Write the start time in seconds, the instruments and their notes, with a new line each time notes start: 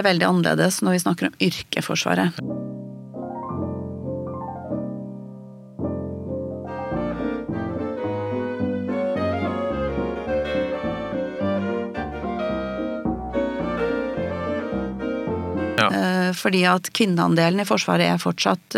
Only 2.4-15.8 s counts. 2.40 grand piano C3 G3
2.44 grand piano A#3 D#4
2.50 grand piano D5
3.14 grand piano A#3 C4 F4 D#5
3.18 grand piano D#5
3.22 grand piano F5
3.30 grand piano G5
3.35 grand piano A#5
3.43 grand piano C6
3.49 grand piano F2 C3 D6
3.54 grand piano G3 A3
3.59 grand piano D#4 D5
4.02 grand piano C3 F3 G3 D4 C5
4.27 grand piano D6
4.34 grand piano C6
4.41 grand piano A5
4.48 grand piano G5
4.55 grand piano F5
4.64 grand piano D#5
4.69 grand piano C3 G3 A#3 D#4 D5
5.79 grand piano F2 C3 G3 A3 D#4
5.84 grand piano D5
6.26 grand piano C3 F3 G3 D4 C5
6.51 grand piano D#5
6.64 saxophone section A3 D#4 G4 C5, grand piano F5
6.78 grand piano G5
6.91 grand piano A#1 D3, saxophone section D5
6.95 saxophone section C4 F4 A4
7.12 saxophone section F3 C4 D4 A#4
7.19 grand piano A3 A#3 C4 D4
7.48 grand piano F1 A2, saxophone section D#3 A3 C4
7.52 saxophone section G4
7.68 saxophone section F3 C4 D4 A4
7.75 saxophone section F3 C4 D4, grand piano A3 A#3 C4 D4
7.79 saxophone section A4
7.96 saxophone section G#3 D#4 F#4 B4
8.03 grand piano G#2 G#3
8.31 grand piano G#3 B3 F#4
8.60 grand piano G2 B3
8.87 grand piano G3 A3 B3 F4, saxophone section B3 F4 A4 C#5
9.16 grand piano F#2 A#3, saxophone section C4 F4 G#4 D#5
9.32 saxophone section C#4 G#4 A#4 F5
9.42 grand piano F#3 G#3 A#3 C4 F4, saxophone section A#3 F4 G#4 C#5
9.70 grand piano C#2, saxophone section A#3 F4 G#4 C5
9.88 saxophone section G#3 C#4 F4 A#4
9.97 grand piano F#3 G#3 A#3 C4 F4
10.15 saxophone section G#3 C#4 F4 A#4
10.26 grand piano D2, saxophone section A3 D4 F#4 C5
10.45 saxophone section A3 D4 F#4 C5
10.55 grand piano F#3 C4 D4
10.73 saxophone section C4 F#4 A4 D5
10.83 grand piano A1
11.12 grand piano F#3 C4 D4, saxophone section A3 D4 F#4 C5
11.40 grand piano G2 G3, saxophone section A#3 F4 G4 D5
11.56 saxophone section G3 D4 F4 A#4
11.68 grand piano G3 A#3 F4
11.94 grand piano D2, saxophone section F3 A#3 D4 G4
12.12 saxophone section G3 D4 F4 A#4
12.22 grand piano G3 A#3 F4, saxophone section D4 G4 A#4 F5
12.39 saxophone section C4 G4 A#4 D#5
12.49 grand piano C2
12.78 grand piano A#3 C4 D#4
13.05 grand piano B1
13.33 saxophone section A3 D#4 F#4 C#5, grand piano A3 B3 C#4 D#4
13.60 grand piano A#1, saxophone section C4 F4 A4 D5
13.77 saxophone section F3 C4 D4 A#4
13.88 grand piano A3 A#3 C4 D4
14.14 grand piano F1, saxophone section A3 D4 F4 C5
14.30 saxophone section C4 F4 A4 D5
14.45 grand piano A3 A#3 C4 D4
14.59 saxophone section G3 C4 D#4 A#4
14.72 grand piano C2
14.99 saxophone section G3 C4 D#4 A#4, grand piano A#3 C4 D#4
15.27 grand piano F2 A3, saxophone section F#3 C4 D#4 A4
15.55 grand piano F#3 A3 D#4 F4, saxophone section A3 D#4 F#4 C5